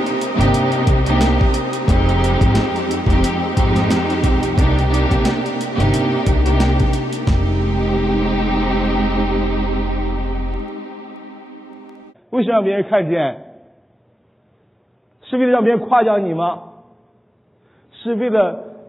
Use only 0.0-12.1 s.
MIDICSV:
0, 0, Header, 1, 5, 480
1, 0, Start_track
1, 0, Tempo, 674157
1, 1338, Time_signature, 4, 2, 24, 8
1, 8645, End_track
2, 0, Start_track
2, 0, Title_t, "Tonewheel organ"
2, 0, Program_c, 0, 16
2, 0, Note_on_c, 0, 67, 68
2, 0, Note_on_c, 0, 72, 68
2, 0, Note_on_c, 0, 82, 65
2, 0, Note_on_c, 0, 87, 77
2, 1304, Note_off_c, 0, 87, 0
2, 1318, Note_off_c, 0, 67, 0
2, 1318, Note_off_c, 0, 72, 0
2, 1318, Note_off_c, 0, 82, 0
2, 8645, End_track
3, 0, Start_track
3, 0, Title_t, "String section"
3, 0, Program_c, 1, 48
3, 0, Note_on_c, 1, 48, 97
3, 0, Note_on_c, 1, 58, 93
3, 0, Note_on_c, 1, 62, 92
3, 0, Note_on_c, 1, 63, 95
3, 0, Note_on_c, 1, 67, 122
3, 94, Note_off_c, 1, 48, 0
3, 96, Note_off_c, 1, 58, 0
3, 97, Note_off_c, 1, 62, 0
3, 98, Note_off_c, 1, 63, 0
3, 99, Note_off_c, 1, 67, 0
3, 260, Note_on_c, 1, 48, 105
3, 263, Note_on_c, 1, 58, 88
3, 265, Note_on_c, 1, 62, 85
3, 268, Note_on_c, 1, 63, 87
3, 270, Note_on_c, 1, 67, 113
3, 703, Note_off_c, 1, 48, 0
3, 704, Note_off_c, 1, 58, 0
3, 706, Note_off_c, 1, 62, 0
3, 707, Note_off_c, 1, 63, 0
3, 708, Note_off_c, 1, 67, 0
3, 745, Note_on_c, 1, 48, 102
3, 747, Note_on_c, 1, 58, 92
3, 750, Note_on_c, 1, 62, 86
3, 752, Note_on_c, 1, 63, 88
3, 756, Note_on_c, 1, 67, 114
3, 1068, Note_off_c, 1, 48, 0
3, 1070, Note_off_c, 1, 58, 0
3, 1071, Note_off_c, 1, 62, 0
3, 1072, Note_off_c, 1, 63, 0
3, 1074, Note_off_c, 1, 67, 0
3, 1335, Note_on_c, 1, 41, 104
3, 1338, Note_on_c, 1, 56, 98
3, 1341, Note_on_c, 1, 60, 93
3, 1343, Note_on_c, 1, 63, 91
3, 1346, Note_on_c, 1, 67, 107
3, 2116, Note_off_c, 1, 41, 0
3, 2117, Note_off_c, 1, 56, 0
3, 2119, Note_off_c, 1, 60, 0
3, 2120, Note_off_c, 1, 63, 0
3, 2121, Note_off_c, 1, 67, 0
3, 2189, Note_on_c, 1, 41, 91
3, 2192, Note_on_c, 1, 56, 79
3, 2194, Note_on_c, 1, 60, 89
3, 2196, Note_on_c, 1, 63, 81
3, 2199, Note_on_c, 1, 67, 106
3, 2511, Note_off_c, 1, 41, 0
3, 2512, Note_off_c, 1, 56, 0
3, 2513, Note_off_c, 1, 60, 0
3, 2514, Note_off_c, 1, 63, 0
3, 2516, Note_off_c, 1, 67, 0
3, 2533, Note_on_c, 1, 41, 104
3, 2536, Note_on_c, 1, 56, 93
3, 2539, Note_on_c, 1, 60, 89
3, 2541, Note_on_c, 1, 63, 94
3, 2544, Note_on_c, 1, 67, 103
3, 3205, Note_off_c, 1, 41, 0
3, 3206, Note_off_c, 1, 56, 0
3, 3208, Note_off_c, 1, 60, 0
3, 3209, Note_off_c, 1, 63, 0
3, 3210, Note_off_c, 1, 67, 0
3, 3250, Note_on_c, 1, 48, 88
3, 3253, Note_on_c, 1, 58, 80
3, 3255, Note_on_c, 1, 62, 85
3, 3258, Note_on_c, 1, 63, 90
3, 3260, Note_on_c, 1, 67, 105
3, 3470, Note_off_c, 1, 48, 0
3, 3473, Note_off_c, 1, 58, 0
3, 3475, Note_off_c, 1, 62, 0
3, 3477, Note_off_c, 1, 63, 0
3, 3478, Note_on_c, 1, 48, 93
3, 3481, Note_on_c, 1, 58, 91
3, 3482, Note_off_c, 1, 67, 0
3, 3483, Note_on_c, 1, 62, 86
3, 3486, Note_on_c, 1, 63, 91
3, 3489, Note_on_c, 1, 67, 115
3, 3934, Note_off_c, 1, 48, 0
3, 3936, Note_off_c, 1, 58, 0
3, 3937, Note_off_c, 1, 62, 0
3, 3938, Note_off_c, 1, 63, 0
3, 3940, Note_off_c, 1, 67, 0
3, 4100, Note_on_c, 1, 48, 96
3, 4102, Note_on_c, 1, 58, 82
3, 4105, Note_on_c, 1, 62, 77
3, 4108, Note_on_c, 1, 63, 85
3, 4110, Note_on_c, 1, 67, 107
3, 4543, Note_off_c, 1, 48, 0
3, 4544, Note_off_c, 1, 58, 0
3, 4546, Note_off_c, 1, 62, 0
3, 4547, Note_off_c, 1, 63, 0
3, 4548, Note_off_c, 1, 67, 0
3, 4584, Note_on_c, 1, 48, 91
3, 4587, Note_on_c, 1, 58, 85
3, 4589, Note_on_c, 1, 62, 78
3, 4592, Note_on_c, 1, 63, 79
3, 4594, Note_on_c, 1, 67, 105
3, 4908, Note_off_c, 1, 48, 0
3, 4910, Note_off_c, 1, 58, 0
3, 4911, Note_off_c, 1, 62, 0
3, 4912, Note_off_c, 1, 63, 0
3, 4913, Note_off_c, 1, 67, 0
3, 5175, Note_on_c, 1, 56, 88
3, 5177, Note_on_c, 1, 60, 85
3, 5179, Note_on_c, 1, 63, 84
3, 5182, Note_on_c, 1, 67, 100
3, 7508, Note_off_c, 1, 56, 0
3, 7510, Note_off_c, 1, 60, 0
3, 7512, Note_off_c, 1, 63, 0
3, 7515, Note_off_c, 1, 67, 0
3, 8645, End_track
4, 0, Start_track
4, 0, Title_t, "Upright bass"
4, 0, Program_c, 2, 32
4, 275, Note_on_c, 2, 31, 97
4, 370, Note_off_c, 2, 31, 0
4, 622, Note_on_c, 2, 36, 90
4, 966, Note_off_c, 2, 36, 0
4, 1339, Note_on_c, 2, 29, 106
4, 1685, Note_off_c, 2, 29, 0
4, 1717, Note_on_c, 2, 32, 86
4, 1811, Note_off_c, 2, 32, 0
4, 2182, Note_on_c, 2, 29, 92
4, 2283, Note_off_c, 2, 29, 0
4, 2543, Note_on_c, 2, 32, 86
4, 2760, Note_off_c, 2, 32, 0
4, 3016, Note_on_c, 2, 35, 84
4, 3236, Note_off_c, 2, 35, 0
4, 3259, Note_on_c, 2, 36, 97
4, 3605, Note_off_c, 2, 36, 0
4, 3638, Note_on_c, 2, 34, 81
4, 3731, Note_off_c, 2, 34, 0
4, 4115, Note_on_c, 2, 31, 92
4, 4210, Note_off_c, 2, 31, 0
4, 4462, Note_on_c, 2, 36, 85
4, 4807, Note_off_c, 2, 36, 0
4, 5178, Note_on_c, 2, 29, 96
4, 7511, Note_off_c, 2, 29, 0
4, 8645, End_track
5, 0, Start_track
5, 0, Title_t, "Drums"
5, 45, Note_on_c, 9, 42, 38
5, 116, Note_off_c, 9, 42, 0
5, 152, Note_on_c, 9, 42, 74
5, 223, Note_off_c, 9, 42, 0
5, 289, Note_on_c, 9, 42, 53
5, 360, Note_off_c, 9, 42, 0
5, 386, Note_on_c, 9, 42, 115
5, 457, Note_off_c, 9, 42, 0
5, 511, Note_on_c, 9, 42, 37
5, 582, Note_off_c, 9, 42, 0
5, 620, Note_on_c, 9, 42, 77
5, 622, Note_on_c, 9, 36, 99
5, 691, Note_off_c, 9, 42, 0
5, 693, Note_off_c, 9, 36, 0
5, 758, Note_on_c, 9, 42, 50
5, 829, Note_off_c, 9, 42, 0
5, 860, Note_on_c, 9, 38, 111
5, 866, Note_on_c, 9, 42, 98
5, 931, Note_off_c, 9, 38, 0
5, 937, Note_off_c, 9, 42, 0
5, 1004, Note_on_c, 9, 36, 97
5, 1075, Note_off_c, 9, 36, 0
5, 1096, Note_on_c, 9, 42, 78
5, 1167, Note_off_c, 9, 42, 0
5, 1232, Note_on_c, 9, 42, 61
5, 1304, Note_off_c, 9, 42, 0
5, 1339, Note_on_c, 9, 36, 115
5, 1345, Note_on_c, 9, 42, 86
5, 1410, Note_off_c, 9, 36, 0
5, 1416, Note_off_c, 9, 42, 0
5, 1487, Note_on_c, 9, 42, 36
5, 1558, Note_off_c, 9, 42, 0
5, 1595, Note_on_c, 9, 42, 68
5, 1666, Note_off_c, 9, 42, 0
5, 1717, Note_on_c, 9, 36, 95
5, 1720, Note_on_c, 9, 42, 59
5, 1788, Note_off_c, 9, 36, 0
5, 1791, Note_off_c, 9, 42, 0
5, 1816, Note_on_c, 9, 42, 103
5, 1818, Note_on_c, 9, 38, 110
5, 1887, Note_off_c, 9, 42, 0
5, 1890, Note_off_c, 9, 38, 0
5, 1965, Note_on_c, 9, 42, 35
5, 2036, Note_off_c, 9, 42, 0
5, 2071, Note_on_c, 9, 42, 72
5, 2143, Note_off_c, 9, 42, 0
5, 2182, Note_on_c, 9, 36, 95
5, 2208, Note_on_c, 9, 42, 51
5, 2253, Note_off_c, 9, 36, 0
5, 2280, Note_off_c, 9, 42, 0
5, 2307, Note_on_c, 9, 42, 112
5, 2378, Note_off_c, 9, 42, 0
5, 2541, Note_on_c, 9, 42, 73
5, 2542, Note_on_c, 9, 36, 94
5, 2612, Note_off_c, 9, 42, 0
5, 2613, Note_off_c, 9, 36, 0
5, 2675, Note_on_c, 9, 38, 38
5, 2678, Note_on_c, 9, 42, 48
5, 2746, Note_off_c, 9, 38, 0
5, 2749, Note_off_c, 9, 42, 0
5, 2780, Note_on_c, 9, 38, 103
5, 2786, Note_on_c, 9, 42, 97
5, 2852, Note_off_c, 9, 38, 0
5, 2857, Note_off_c, 9, 42, 0
5, 2920, Note_on_c, 9, 42, 36
5, 2991, Note_off_c, 9, 42, 0
5, 3016, Note_on_c, 9, 36, 90
5, 3017, Note_on_c, 9, 42, 72
5, 3087, Note_off_c, 9, 36, 0
5, 3088, Note_off_c, 9, 42, 0
5, 3154, Note_on_c, 9, 42, 60
5, 3225, Note_off_c, 9, 42, 0
5, 3259, Note_on_c, 9, 36, 110
5, 3265, Note_on_c, 9, 42, 83
5, 3330, Note_off_c, 9, 36, 0
5, 3337, Note_off_c, 9, 42, 0
5, 3408, Note_on_c, 9, 42, 34
5, 3479, Note_off_c, 9, 42, 0
5, 3517, Note_on_c, 9, 42, 67
5, 3588, Note_off_c, 9, 42, 0
5, 3638, Note_on_c, 9, 36, 100
5, 3641, Note_on_c, 9, 42, 58
5, 3709, Note_off_c, 9, 36, 0
5, 3712, Note_off_c, 9, 42, 0
5, 3738, Note_on_c, 9, 42, 102
5, 3740, Note_on_c, 9, 38, 107
5, 3809, Note_off_c, 9, 42, 0
5, 3811, Note_off_c, 9, 38, 0
5, 3886, Note_on_c, 9, 42, 35
5, 3957, Note_off_c, 9, 42, 0
5, 3992, Note_on_c, 9, 42, 71
5, 4064, Note_off_c, 9, 42, 0
5, 4130, Note_on_c, 9, 42, 50
5, 4201, Note_off_c, 9, 42, 0
5, 4228, Note_on_c, 9, 42, 107
5, 4299, Note_off_c, 9, 42, 0
5, 4461, Note_on_c, 9, 42, 73
5, 4462, Note_on_c, 9, 36, 92
5, 4532, Note_off_c, 9, 42, 0
5, 4533, Note_off_c, 9, 36, 0
5, 4598, Note_on_c, 9, 42, 47
5, 4669, Note_off_c, 9, 42, 0
5, 4700, Note_on_c, 9, 38, 105
5, 4706, Note_on_c, 9, 42, 94
5, 4771, Note_off_c, 9, 38, 0
5, 4777, Note_off_c, 9, 42, 0
5, 4838, Note_on_c, 9, 42, 35
5, 4844, Note_on_c, 9, 36, 90
5, 4909, Note_off_c, 9, 42, 0
5, 4915, Note_off_c, 9, 36, 0
5, 4936, Note_on_c, 9, 42, 74
5, 5007, Note_off_c, 9, 42, 0
5, 5073, Note_on_c, 9, 42, 58
5, 5144, Note_off_c, 9, 42, 0
5, 5178, Note_on_c, 9, 36, 97
5, 5179, Note_on_c, 9, 38, 82
5, 5249, Note_off_c, 9, 36, 0
5, 5250, Note_off_c, 9, 38, 0
5, 8645, End_track
0, 0, End_of_file